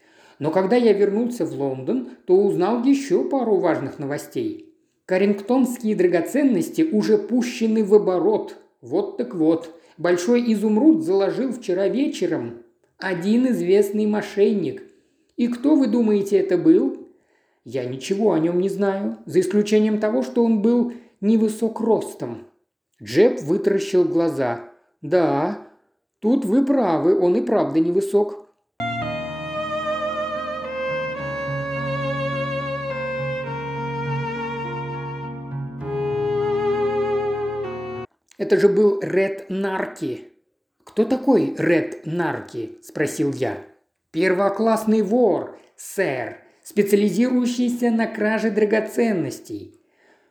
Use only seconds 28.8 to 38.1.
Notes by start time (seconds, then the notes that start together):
Already playing: D#2 A#2 A#3 C#4 F#4 F5
29.01 D#2 D#5
29.28 D#3
29.55 A3
29.83 C4
30.08 F4
30.34 C4
30.62 A3 C5
30.90 D#3
31.19 C#2 C#5
31.47 C#3
31.75 A#3
32.04 C#4
32.32 F4
32.61 C#4
32.89 A#3 C5
33.18 C#3
33.46 C#2 A#4
33.76 A#3
34.06 C#3
34.35 C#4
34.64 F4
34.94 C#4
35.22 A#3
35.51 C#3
35.80 D#2 G#4
36.10 A#2
36.40 A#3
36.71 C4
37.02 F#4
37.33 C4
37.64 A#3 F#4
37.95 A#2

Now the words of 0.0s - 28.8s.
Но когда я вернулся в Лондон, то узнал еще пару важных новостей. Карингтонские драгоценности уже пущены в оборот. Вот так вот. Большой изумруд заложил вчера вечером один известный мошенник. И кто, вы думаете, это был? Я ничего о нем не знаю, за исключением того, что он был невысок ростом. Джеб вытаращил глаза. Да, тут вы правы, он и правда невысок.